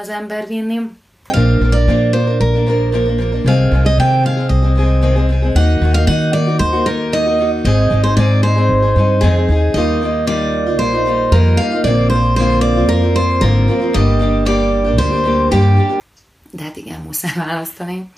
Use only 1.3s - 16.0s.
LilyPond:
<<
  \new Staff \with { instrumentName = "Steel-string acoustic guitar" } { \time 4/4 \key ees \major \tempo 4 = 114 f''8. d''8. c''8 bes'4 r4 | f''8. ees''16 g''8 f''8 ees''4. r8 | ges''8. f''16 ges''8 d''8 c''8 bes'8 ees''8. r16 | ees''8. c''16 d''8 c''4. aes'4 |
ees''4 d''4 c''4 bes'8 f''8 | d''8 c''8 c''8 d''8 bes'8 c''8 bes'4 | ees''4 d''4 c''4 g'4 | }
  \new Staff \with { instrumentName = "Steel-string acoustic guitar" } { \time 4/4 \key ees \major <bes, f bes d' bes'>8 <f bes d' bes'>16 <bes d' bes'>16 <bes, f bes d' bes'>8 <f bes d' bes'>16 <bes d' bes'>8 <bes d' bes'>16 <f bes d' bes'>8 <bes, f bes d' bes'>16 <bes d' bes'>16 <f bes d' bes'>16 <bes d' bes'>16 | <c ees aes c' aes'>8 <ees aes c' aes'>16 <aes c' aes'>16 <c ees aes c' aes'>8 <ees aes c' aes'>16 <aes c' aes'>8 <aes c' aes'>16 <ees aes c' aes'>8 <c ees aes c' aes'>16 <aes c' aes'>16 <ees aes c' aes'>16 <aes c' aes'>16 | <ees bes ees' ges'>8 <ees bes ees' ges'>16 <bes ees' ges'>16 <ees bes ees' ges'>8 <ees bes ees' ges'>16 <bes ees' ges'>8 <bes ees' ges'>16 <ees bes ees' ges'>8 <ees bes ees' ges'>16 <bes ees' ges'>16 <ees bes ees' ges'>8 | <aes, ees aes c' ees' aes'>8 <aes c' ees' aes'>16 <aes c' ees' aes'>16 <aes, ees aes c' ees' aes'>8 <aes c' ees' aes'>16 <aes c' ees' aes'>8 <aes c' ees' aes'>16 <aes c' ees' aes'>8 <aes, ees aes c' ees' aes'>16 <aes c' ees' aes'>16 <aes c' ees' aes'>8 |
<ees g bes ees' f'>8 <g bes ees' f'>8 <ees g bes ees' f'>8. <bes ees' f'>16 <g bes ees' f'>16 <bes ees' f'>16 <g bes ees' f'>8 <ees g bes ees' f'>8 <g bes ees' f'>16 <bes ees' f'>16 | <bes, d f bes c' f'>8 <f bes c' f'>8 <bes, d f bes c' f'>8. <f bes c' f'>16 <f bes c' f'>16 <f bes c' f'>16 <f bes c' f'>8 <bes, d f bes c' f'>8 <f bes c' f'>16 <f bes c' f'>16 | <g, d g bes d' g'>8 <g bes d' g'>8 <g, d g bes d' g'>8. <g bes d' g'>16 <g bes d' g'>16 <g bes d' g'>16 <g bes d' g'>8 <g, d g bes d' g'>8 <g bes d' g'>16 <g bes d' g'>16 | }
  \new Staff \with { instrumentName = "Upright bass" } { \clef bass \time 4/4 \key ees \major bes,,8 bes,,8 bes,4 bes,,2 | c,8 c,8 c4 c,2 | ees,8 ees,8 ees4 ees,2 | aes,,8 aes,,8 aes,4 aes,,8 g,8 f,8 ees,8 |
ees,2 bes,,4 f,8 r8 | bes,,2 f,4 aes,,8 r8 | g,,2 d,4 g,8 r8 | }
>>